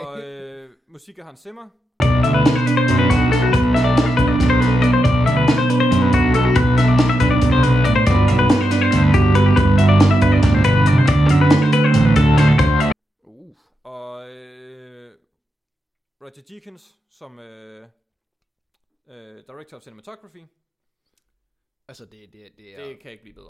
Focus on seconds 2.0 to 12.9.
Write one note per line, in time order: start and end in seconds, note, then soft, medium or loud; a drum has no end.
2.00 2.20 B1 medium
2.00 3.53 B2 medium
2.00 2.23 D5 medium
2.00 kick loud
2.00 closed hi-hat medium
2.23 2.41 D2 medium
2.23 3.11 A4 soft
2.23 2.34 E5 medium
2.23 closed hi-hat soft
2.34 2.56 B4 medium
2.45 3.31 B3 medium
2.45 snare medium
2.45 closed hi-hat medium
2.56 2.66 C5 medium
2.66 4.17 D4 medium
2.66 2.77 B4 medium
2.66 closed hi-hat medium
2.77 2.98 C5 medium
2.88 3.06 F#2 medium
2.88 4.38 F#3 medium
2.88 closed hi-hat medium
2.99 3.10 B4 medium
3.10 3.45 B1 medium
3.10 3.31 F#4 medium
3.10 3.56 A4 soft
3.10 kick medium
3.10 snare soft
3.10 closed hi-hat medium
3.31 3.78 B3 soft
3.31 3.42 A4 medium
3.31 snare soft
3.31 closed hi-hat soft
3.42 3.53 F#4 medium
3.53 4.05 B1 medium
3.53 5.02 B2 medium
3.53 3.74 B4 medium
3.53 kick medium
3.53 closed hi-hat medium
3.74 4.60 A4 soft
3.74 3.84 E5 medium
3.74 snare soft
3.74 closed hi-hat soft
3.84 4.06 D5 medium
3.96 4.80 B3 medium
3.96 snare medium
3.96 closed hi-hat medium
4.06 4.17 E5 medium
4.17 4.35 B1 medium
4.17 5.69 D4 medium
4.17 4.28 B4 medium
4.17 kick medium
4.17 closed hi-hat soft
4.28 4.49 D5 medium
4.38 4.92 B1 medium
4.38 5.90 F#3 medium
4.38 kick medium
4.38 snare soft
4.38 closed hi-hat medium
4.50 4.60 C5 medium
4.60 5.06 A4 soft
4.60 4.82 B4 medium
4.60 snare soft
4.60 closed hi-hat soft
4.81 5.27 B3 medium
4.81 4.93 D5 medium
4.81 closed hi-hat soft
4.93 5.04 C5 medium
5.03 5.22 B1 medium
5.03 6.52 B2 medium
5.03 5.26 D5 medium
5.03 kick loud
5.03 closed hi-hat medium
5.24 5.44 D2 medium
5.24 6.11 A4 soft
5.24 5.36 E5 medium
5.24 closed hi-hat soft
5.37 5.58 B4 medium
5.47 6.35 B3 medium
5.47 snare medium
5.47 closed hi-hat medium
5.58 5.70 C5 medium
5.70 7.22 D4 medium
5.70 5.80 B4 medium
5.70 closed hi-hat soft
5.80 6.02 C5 medium
5.91 6.08 F#2 medium
5.91 7.44 F#3 medium
5.91 closed hi-hat medium
6.02 6.13 B4 medium
6.13 6.47 B1 medium
6.13 6.35 F#4 medium
6.13 6.54 A4 soft
6.13 kick medium
6.13 closed hi-hat medium
6.34 6.81 B3 medium
6.34 6.45 A4 medium
6.34 closed hi-hat soft
6.45 6.56 F#4 medium
6.56 7.07 B1 medium
6.56 7.63 B2 medium
6.56 6.77 B4 medium
6.56 kick loud
6.56 closed hi-hat medium
6.78 8.05 A4 medium
6.78 6.88 E5 medium
6.78 snare soft
6.78 closed hi-hat medium
6.88 7.09 D5 medium
6.98 8.07 B3 medium
6.98 snare loud
6.98 closed hi-hat medium
7.09 7.20 E5 medium
7.20 7.38 B1 medium
7.20 8.08 D4 medium
7.20 7.30 B4 medium
7.20 kick medium
7.20 closed hi-hat medium
7.31 7.52 D5 medium
7.41 7.94 B1 medium
7.41 7.64 C3 medium
7.41 kick loud
7.41 closed hi-hat medium
7.52 7.63 C5 medium
7.63 7.85 B2 medium
7.63 7.84 B4 medium
7.63 closed hi-hat medium
7.84 8.07 A2 medium
7.84 7.95 D5 medium
7.84 closed hi-hat medium
7.96 8.06 C5 medium
8.07 8.24 G1 loud
8.07 8.91 G2 medium
8.07 8.49 B3 medium
8.07 8.71 D4 medium
8.07 8.28 F#4 medium
8.07 10.45 B4 medium
8.07 8.28 D5 medium
8.07 kick loud
8.07 closed hi-hat medium
8.28 8.46 B1 medium
8.28 9.13 F#4 medium
8.28 8.38 E5 medium
8.28 closed hi-hat soft
8.39 8.61 B4 medium
8.50 9.34 B3 medium
8.50 snare medium
8.50 closed hi-hat medium
8.61 8.71 C5 medium
8.71 10.21 D4 medium
8.71 8.82 B4 medium
8.71 snare soft
8.71 closed hi-hat medium
8.82 9.03 C5 medium
8.92 9.10 D2 medium
8.92 9.56 G2 medium
8.92 closed hi-hat medium
9.03 9.14 B4 medium
9.14 9.49 G1 medium
9.14 9.60 F#4 soft
9.14 9.36 G4 medium
9.14 kick medium
9.14 closed hi-hat soft
9.34 9.99 B3 medium
9.34 9.46 B4 medium
9.34 closed hi-hat soft
9.46 9.57 G4 medium
9.56 10.09 G1 medium
9.56 10.41 G2 medium
9.56 9.78 B4 medium
9.56 kick loud
9.56 closed hi-hat medium
9.78 11.28 F#4 medium
9.78 9.88 E5 medium
9.78 closed hi-hat soft
9.89 10.10 D5 medium
9.99 11.50 B3 medium
9.99 snare medium
9.99 closed hi-hat medium
10.11 10.22 E5 medium
10.21 10.39 G1 medium
10.21 11.72 D4 medium
10.21 10.32 B4 medium
10.21 kick medium
10.21 closed hi-hat medium
10.32 10.54 D5 medium
10.42 10.95 G1 medium
10.42 10.63 A2 medium
10.42 kick loud
10.42 snare soft
10.42 closed hi-hat medium
10.54 10.64 C5 medium
10.64 10.86 B2 medium
10.64 10.87 B4 medium
10.64 closed hi-hat medium
10.85 11.07 C3 medium
10.85 10.98 D5 medium
10.85 closed hi-hat medium
10.98 11.08 C5 medium
11.07 11.25 D2 medium
11.07 12.56 D3 medium
11.07 11.30 D5 medium
11.07 kick loud
11.07 closed hi-hat medium
11.29 11.47 F#2 medium
11.29 12.16 F#4 medium
11.29 11.41 E5 medium
11.29 closed hi-hat medium
11.41 11.62 B4 medium
11.50 12.36 A3 medium
11.50 snare loud
11.50 closed hi-hat medium
11.62 11.73 C5 medium
11.73 12.62 C4 medium
11.73 11.84 B4 medium
11.73 closed hi-hat medium
11.84 12.05 C5 medium
11.92 12.11 A1 medium
11.92 12.55 A2 medium
11.92 closed hi-hat medium
12.05 12.16 B4 medium
12.16 12.50 D2 medium
12.16 12.81 F#4 medium
12.16 12.38 A4 medium
12.16 kick medium
12.16 closed hi-hat medium
12.37 12.56 A3 medium
12.37 12.48 C5 medium
12.37 snare soft
12.37 closed hi-hat medium
12.48 12.59 A4 medium
12.59 12.93 D2 loud
12.59 12.93 D3 medium
12.59 12.80 C5 medium
12.59 kick loud
12.59 closed hi-hat medium
12.80 12.93 F#4 medium
12.80 12.91 E5 medium
12.80 closed hi-hat medium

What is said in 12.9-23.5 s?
Uh. Og øh, Roger Deakins som øh, øh, Director of Cinematography. Altså, det, det, det er... Det kan ikke blive bedre.